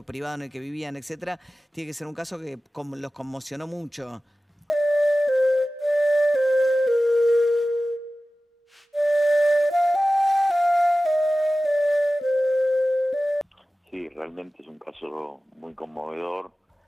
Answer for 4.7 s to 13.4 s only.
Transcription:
X:1
M:4/4
L:1/16
Q:1/4=56
K:Dphr
V:1 name="Alto flute"
d2 c z d2 c2 B4 z4 | [K:Cdor] d3 f g2 f2 e2 d2 c3 d |]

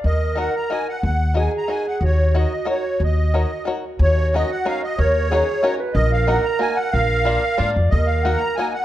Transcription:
X:1
M:3/4
L:1/8
Q:1/4=183
K:Ebm
V:1 name="Accordion"
e2 g b a g | g2 a b a g | d2 e2 d2 | e4 z2 |
d2 e g f e | d4- d z | e f g b a g | f4- f z |
e f g b a g |]
V:2 name="Clarinet"
B6 | z2 A4 | G6- | G4 G2 |
G6 | B2 A2 G c | B6 | B4 =d2 |
B6 |]
V:3 name="Five-string banjo"
z2 [EGBe] z [EGBe] z | z2 [EGBe] z [EGBe] z | z2 [EGBd] z [EGBd] z | z2 [EGBd] z [EGBd] z |
z2 [DEGBd] z [DEGBd] z | z2 [DEGBd] z [DEGBd] z | z2 [B,EGBe] z [B,EGBe] z | z2 [B,=DFB=d] z [B,DFBd] z |
z2 [B,EGBe] z [B,EGBe] z |]
V:4 name="Upright bass" clef=bass
E,,4 z2 | E,,4 z2 | E,,4 z2 | E,,4 z2 |
E,,4 z2 | E,,4 z2 | B,,,4 z2 | B,,,4 A,, F,, |
E,,4 z2 |]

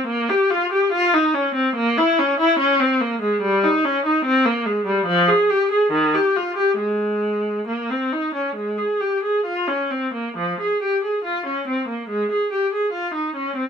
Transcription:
X:1
M:4/4
L:1/16
Q:1/4=71
K:Cphr
V:1 name="Viola"
B, G F G F E D C B, =E D E D C B, A, | [K:Ab] G, E D E C B, A, G, F, A G A E, G F G | A,4 B, C E D A, A G A F D C B, | [K:Fm] F, A G A F D C B, A, A G A F E D C |]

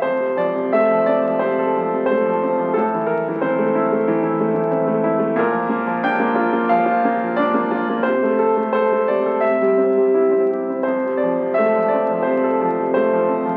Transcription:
X:1
M:4/4
L:1/16
Q:1/4=89
K:F
V:1 name="Upright piano"
c2 d2 e2 d2 c4 c4 | A2 B2 c8- c2 z2 | B4 g4 f4 d4 | c4 c2 d2 e6 z2 |
c2 d2 e2 d2 c4 c4 |]
V:2 name="Upright piano"
F,, C, F, C, A, F, C F, C, A F, C, A, F, C F, | A,, E,2 E, C A, E A, E, E A, E, C A, E A, | B,, F, B, F, D B, F B, F, F B, F, D B, F B, | C, A, A A, A A, C, A C, G, C G, E C G C |
F,, C, F, C, A, F, C F, C, A F, C, A, F, C F, |]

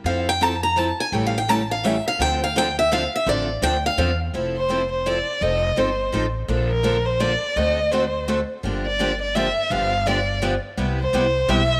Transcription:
X:1
M:3/4
L:1/16
Q:"Swing" 1/4=168
K:Dm
V:1 name="Steel-string acoustic guitar"
f2 g2 a2 b2 a2 ^g2 | (3g2 f2 g2 a2 f2 e2 f2 | g2 f2 g2 e2 f2 e2 | d4 g2 f4 z2 |
z12 | z12 | z12 | z12 |
z12 | z12 | z12 |]
V:2 name="Violin"
z12 | z12 | z12 | z12 |
z2 c4 c2 d4 | _e4 c4 z4 | z2 B4 c2 d4 | _e4 c4 z4 |
z2 d4 d2 e4 | f4 d4 z4 | z2 c6 e2 z2 |]
V:3 name="Steel-string acoustic guitar"
[F,CEA]2 z2 [F,CEA] z3 [F,CEA] z3 | [^C,E,A,^CG]2 z2 [C,E,A,CG] z3 [C,E,A,CG] z3 | [D,F,CDA]2 z2 [D,F,CDA] z3 [D,F,CDA] z3 | [D,F,CDA]2 z2 [D,F,CDA] z3 [D,F,CDA] z3 |
[F,CEA]2 z2 [F,CEA] z3 [F,CEA] z3 | [F,C_EA]2 z2 [F,CEA] z3 [F,CEA] z3 | [D,F,B,DA]2 z2 [D,F,B,DA] z3 [D,F,B,DA] z3 | [D,A,C^FA]2 z2 [D,A,CFA] z3 [D,A,CFA] z3 |
[D,F,B,DG]2 z2 [D,F,B,DG] z3 [D,F,B,DG] z3 | [D,F,=B,DG]2 z2 [D,F,B,DG] z3 [D,F,B,DG] z3 | [C,G,=B,EG]2 z2 [C,G,B,EG] z3 [C,G,B,EG] z3 |]
V:4 name="Steel-string acoustic guitar"
[F,CEA]2 z2 [F,CEA] z3 [F,CEA] z3 | [E,G,^CEA]2 z2 [E,G,CEA] z3 [E,G,CEA] z3 | [D,F,CDA]2 z2 [D,F,CDA] z3 [D,F,CDA] z3 | [D,F,CDA]2 z2 [D,F,CDA] z3 [D,F,CDA] z3 |
[F,CEA]2 z2 [F,CEA] z3 [F,CEA] z3 | [F,C_EA]2 z2 [F,CEA] z3 [F,CEA] z3 | [D,F,B,DA]2 z2 [D,F,B,DA] z3 [D,F,B,DA] z3 | [D,A,C^FA]2 z2 [D,A,CFA] z3 [D,A,CFA] z3 |
[D,F,B,DG]2 z2 [D,F,B,DG] z3 [D,F,B,DG] z3 | [D,F,=B,DG]2 z2 [D,F,B,DG] z3 [D,F,B,DG] z3 | [C,G,=B,EG]2 z2 [C,G,B,EG] z3 [C,G,B,EG] z3 |]
V:5 name="Upright bass" clef=bass
F,,12 | A,,,12 | D,,12 | A,,,4 D,,4 E,,4 |
F,,,12 | F,,,4 G,,,4 A,,,4 | B,,,12 | D,,12 |
G,,,12 | G,,,12 | C,,4 C,,4 =B,,,4 |]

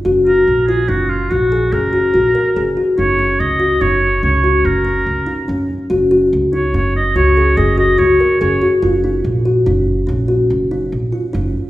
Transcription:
X:1
M:7/4
L:1/16
Q:1/4=144
K:F#
V:1 name="Oboe"
z2 A4 G2 F2 E2 F4 A8- A2 z2 | c4 d4 c4 c4 A8 z4 | z6 c2 c2 d2 c4 d2 d2 c4 c3 z | z24 z4 |]
V:2 name="Kalimba"
F2 F4 E2 D4 F2 G2 G2 F2 F2 A2 G2 F2 | D2 C4 F2 D4 C2 F4 C4 D2 C4 | F2 F4 D2 C4 F2 G2 G2 F2 F2 A2 G2 F2 | E2 D4 F2 D4 C2 F4 D4 E2 D4 |]
V:3 name="Upright bass" clef=bass
F,,,4 A,,,4 F,,,4 A,,,4 F,,,4 A,,,2 z2 F,,,2 z2 | F,,,4 C,,4 F,,,4 C,,4 F,,,4 C,,2 z2 F,,,2 z2 | F,,,4 C,,4 F,,,4 C,,4 F,,,4 C,,2 z2 F,,,2 z2 | F,,,4 A,,,4 F,,,4 A,,,4 F,,,4 A,,,2 z2 F,,,2 z2 |]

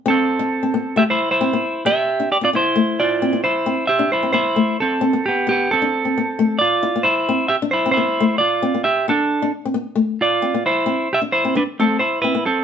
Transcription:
X:1
M:4/4
L:1/16
Q:1/4=133
K:C
V:1 name="Clean electric guitar"
[CA]8 [Ge] [Ec]2 [Ec]4- [Ec] | [Ge]4 [Gd] [Fd] [Ec]4 [Fd]4 [Ec]2- | [Ec]2 [Ge]2 [Ec]2 [Ec]4 [CA]4 [B,G]2 | [B,G]2 [CA]8 [Fd]4 [Ec]2- |
[Ec]2 [Ge]2 [Ec]2 [Ec]4 [Fd]4 [Ge]2 | [DA]4 z6 [Fd]4 [Ec]2- | [Ec]2 [Ge]2 [Ec]2 [DB]2 [CA]2 [Ec]2 [EB]2 [CA]2 |]
V:2 name="Nylon-string guitar"
C2 z3 C B,2 A,2 z2 C B,2 z | z3 D2 C B,2 A,2 z2 C B,2 z | C2 z D2 C B,2 A,2 z2 C B,2 z | B,2 z D2 C B,2 A,2 z2 E B,2 z |
C2 z D2 C B,2 A,2 z2 C B,2 z | B,2 z D2 C B,2 A,2 z2 C B,2 z | C2 z D2 C B,2 A,2 z2 C B,2 z |]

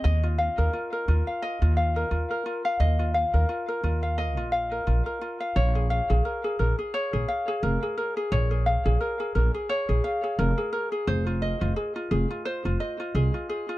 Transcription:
X:1
M:4/4
L:1/16
Q:"Swing 16ths" 1/4=87
K:Bbdor
V:1 name="Ukulele"
e F f B F B F f e F f B F B F f | e F f B F B F f e F f B F B F f | d A f A B A B A d A f A B A B A | d A f A B A B A d A f A B A B A |
c F e F A F A F c F e F A F A F |]
V:2 name="Upright bass" clef=bass
E,,2 z E,, z2 E,, z2 E,,2 z E,, z3 | E,,2 z E,, z2 E,,3 B,,,2 z B,,, z3 | B,,,2 z B,,, z2 B,,, z2 B,,, z2 F,,, z3 | B,,,2 z B,,, z2 B,,, z2 B,,, z2 F,,, z3 |
F,,,2 z F,,, z2 F,,, z2 F,,, z2 C,, z3 |]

